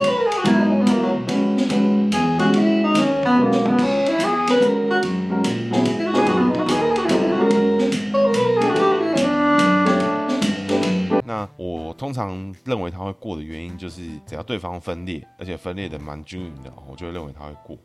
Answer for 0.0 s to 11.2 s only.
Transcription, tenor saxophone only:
0, 0, Header, 1, 2, 480
1, 0, Start_track
1, 0, Tempo, 414938
1, 53, Time_signature, 3, 2, 24, 8
1, 12960, End_track
2, 0, Start_track
2, 0, Title_t, "Tenor saxophone"
2, 0, Program_c, 0, 66
2, 87, Note_on_c, 0, 71, 92
2, 209, Note_on_c, 0, 70, 86
2, 226, Note_off_c, 0, 71, 0
2, 304, Note_on_c, 0, 68, 88
2, 321, Note_off_c, 0, 70, 0
2, 434, Note_on_c, 0, 66, 86
2, 451, Note_off_c, 0, 68, 0
2, 548, Note_on_c, 0, 64, 90
2, 565, Note_off_c, 0, 66, 0
2, 695, Note_on_c, 0, 63, 80
2, 712, Note_off_c, 0, 64, 0
2, 804, Note_on_c, 0, 61, 82
2, 821, Note_off_c, 0, 63, 0
2, 929, Note_on_c, 0, 59, 80
2, 946, Note_off_c, 0, 61, 0
2, 1043, Note_on_c, 0, 58, 68
2, 1061, Note_off_c, 0, 59, 0
2, 1175, Note_off_c, 0, 58, 0
2, 1182, Note_on_c, 0, 54, 81
2, 1275, Note_off_c, 0, 54, 0
2, 2472, Note_on_c, 0, 68, 83
2, 2759, Note_off_c, 0, 68, 0
2, 2771, Note_on_c, 0, 66, 99
2, 2971, Note_on_c, 0, 64, 102
2, 2988, Note_off_c, 0, 66, 0
2, 3270, Note_off_c, 0, 64, 0
2, 3282, Note_on_c, 0, 63, 89
2, 3458, Note_on_c, 0, 61, 86
2, 3475, Note_off_c, 0, 63, 0
2, 3753, Note_off_c, 0, 61, 0
2, 3762, Note_on_c, 0, 59, 91
2, 3960, Note_on_c, 0, 58, 79
2, 3977, Note_off_c, 0, 59, 0
2, 4248, Note_on_c, 0, 59, 87
2, 4265, Note_off_c, 0, 58, 0
2, 4430, Note_on_c, 0, 61, 88
2, 4447, Note_off_c, 0, 59, 0
2, 4723, Note_on_c, 0, 64, 97
2, 4740, Note_off_c, 0, 61, 0
2, 4898, Note_on_c, 0, 68, 101
2, 4915, Note_off_c, 0, 64, 0
2, 5193, Note_off_c, 0, 68, 0
2, 5211, Note_on_c, 0, 71, 103
2, 5386, Note_on_c, 0, 70, 86
2, 5403, Note_off_c, 0, 71, 0
2, 5665, Note_off_c, 0, 70, 0
2, 5672, Note_on_c, 0, 66, 107
2, 5762, Note_off_c, 0, 66, 0
2, 6932, Note_on_c, 0, 64, 77
2, 7014, Note_on_c, 0, 66, 102
2, 7031, Note_off_c, 0, 64, 0
2, 7153, Note_on_c, 0, 68, 101
2, 7170, Note_off_c, 0, 66, 0
2, 7272, Note_on_c, 0, 66, 107
2, 7289, Note_off_c, 0, 68, 0
2, 7387, Note_on_c, 0, 59, 64
2, 7404, Note_off_c, 0, 66, 0
2, 7504, Note_on_c, 0, 63, 97
2, 7521, Note_off_c, 0, 59, 0
2, 7626, Note_on_c, 0, 66, 89
2, 7643, Note_off_c, 0, 63, 0
2, 7763, Note_on_c, 0, 68, 96
2, 7780, Note_off_c, 0, 66, 0
2, 7887, Note_on_c, 0, 70, 96
2, 7905, Note_off_c, 0, 68, 0
2, 7993, Note_on_c, 0, 68, 91
2, 8010, Note_off_c, 0, 70, 0
2, 8075, Note_on_c, 0, 66, 92
2, 8092, Note_off_c, 0, 68, 0
2, 8153, Note_on_c, 0, 64, 84
2, 8170, Note_off_c, 0, 66, 0
2, 8245, Note_on_c, 0, 63, 77
2, 8263, Note_off_c, 0, 64, 0
2, 8367, Note_on_c, 0, 64, 81
2, 8385, Note_off_c, 0, 63, 0
2, 8465, Note_on_c, 0, 66, 100
2, 8483, Note_off_c, 0, 64, 0
2, 8581, Note_on_c, 0, 70, 94
2, 8598, Note_off_c, 0, 66, 0
2, 9076, Note_off_c, 0, 70, 0
2, 9417, Note_on_c, 0, 73, 98
2, 9550, Note_on_c, 0, 70, 93
2, 9567, Note_off_c, 0, 73, 0
2, 9674, Note_on_c, 0, 71, 80
2, 9691, Note_off_c, 0, 70, 0
2, 9779, Note_on_c, 0, 70, 91
2, 9796, Note_off_c, 0, 71, 0
2, 9914, Note_on_c, 0, 68, 103
2, 9932, Note_off_c, 0, 70, 0
2, 10058, Note_on_c, 0, 66, 80
2, 10076, Note_off_c, 0, 68, 0
2, 10172, Note_on_c, 0, 67, 115
2, 10190, Note_off_c, 0, 66, 0
2, 10311, Note_on_c, 0, 66, 79
2, 10328, Note_off_c, 0, 67, 0
2, 10415, Note_on_c, 0, 64, 104
2, 10432, Note_off_c, 0, 66, 0
2, 10565, Note_on_c, 0, 61, 77
2, 10582, Note_off_c, 0, 64, 0
2, 10674, Note_on_c, 0, 62, 103
2, 10691, Note_off_c, 0, 61, 0
2, 12083, Note_off_c, 0, 62, 0
2, 12960, End_track
0, 0, End_of_file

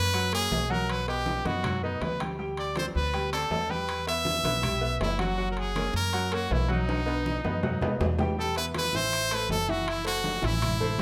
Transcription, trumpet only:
0, 0, Header, 1, 2, 480
1, 0, Start_track
1, 0, Tempo, 374065
1, 1138, Time_signature, 4, 2, 24, 8
1, 14131, End_track
2, 0, Start_track
2, 0, Title_t, "Trumpet"
2, 0, Program_c, 0, 56
2, 0, Note_on_c, 0, 71, 112
2, 392, Note_off_c, 0, 71, 0
2, 441, Note_on_c, 0, 68, 107
2, 917, Note_on_c, 0, 70, 95
2, 936, Note_off_c, 0, 68, 0
2, 1163, Note_on_c, 0, 71, 94
2, 1183, Note_off_c, 0, 70, 0
2, 1386, Note_off_c, 0, 71, 0
2, 1393, Note_on_c, 0, 67, 93
2, 1878, Note_on_c, 0, 66, 93
2, 1897, Note_off_c, 0, 67, 0
2, 2349, Note_off_c, 0, 66, 0
2, 2357, Note_on_c, 0, 63, 75
2, 2594, Note_on_c, 0, 71, 83
2, 2613, Note_off_c, 0, 63, 0
2, 2827, Note_off_c, 0, 71, 0
2, 3324, Note_on_c, 0, 74, 85
2, 3536, Note_off_c, 0, 74, 0
2, 3571, Note_on_c, 0, 72, 95
2, 3672, Note_off_c, 0, 72, 0
2, 3800, Note_on_c, 0, 71, 102
2, 4238, Note_off_c, 0, 71, 0
2, 4272, Note_on_c, 0, 69, 92
2, 4755, Note_on_c, 0, 71, 102
2, 4775, Note_off_c, 0, 69, 0
2, 5228, Note_off_c, 0, 71, 0
2, 5241, Note_on_c, 0, 76, 106
2, 6380, Note_off_c, 0, 76, 0
2, 6446, Note_on_c, 0, 64, 90
2, 6657, Note_off_c, 0, 64, 0
2, 6678, Note_on_c, 0, 66, 93
2, 7032, Note_off_c, 0, 66, 0
2, 7073, Note_on_c, 0, 70, 67
2, 7169, Note_on_c, 0, 68, 103
2, 7188, Note_off_c, 0, 70, 0
2, 7635, Note_off_c, 0, 68, 0
2, 7650, Note_on_c, 0, 70, 102
2, 8133, Note_on_c, 0, 66, 88
2, 8152, Note_off_c, 0, 70, 0
2, 8375, Note_on_c, 0, 64, 92
2, 8394, Note_off_c, 0, 66, 0
2, 8598, Note_off_c, 0, 64, 0
2, 8629, Note_on_c, 0, 63, 82
2, 10233, Note_off_c, 0, 63, 0
2, 10778, Note_on_c, 0, 69, 95
2, 10984, Note_off_c, 0, 69, 0
2, 11005, Note_on_c, 0, 71, 100
2, 11107, Note_off_c, 0, 71, 0
2, 11265, Note_on_c, 0, 71, 114
2, 11493, Note_on_c, 0, 72, 125
2, 11512, Note_off_c, 0, 71, 0
2, 11988, Note_on_c, 0, 71, 107
2, 12007, Note_off_c, 0, 72, 0
2, 12204, Note_off_c, 0, 71, 0
2, 12212, Note_on_c, 0, 69, 99
2, 12449, Note_on_c, 0, 66, 95
2, 12468, Note_off_c, 0, 69, 0
2, 12686, Note_on_c, 0, 64, 99
2, 12705, Note_off_c, 0, 66, 0
2, 12913, Note_off_c, 0, 64, 0
2, 12924, Note_on_c, 0, 66, 93
2, 13414, Note_on_c, 0, 64, 104
2, 13433, Note_off_c, 0, 66, 0
2, 14131, Note_off_c, 0, 64, 0
2, 14131, End_track
0, 0, End_of_file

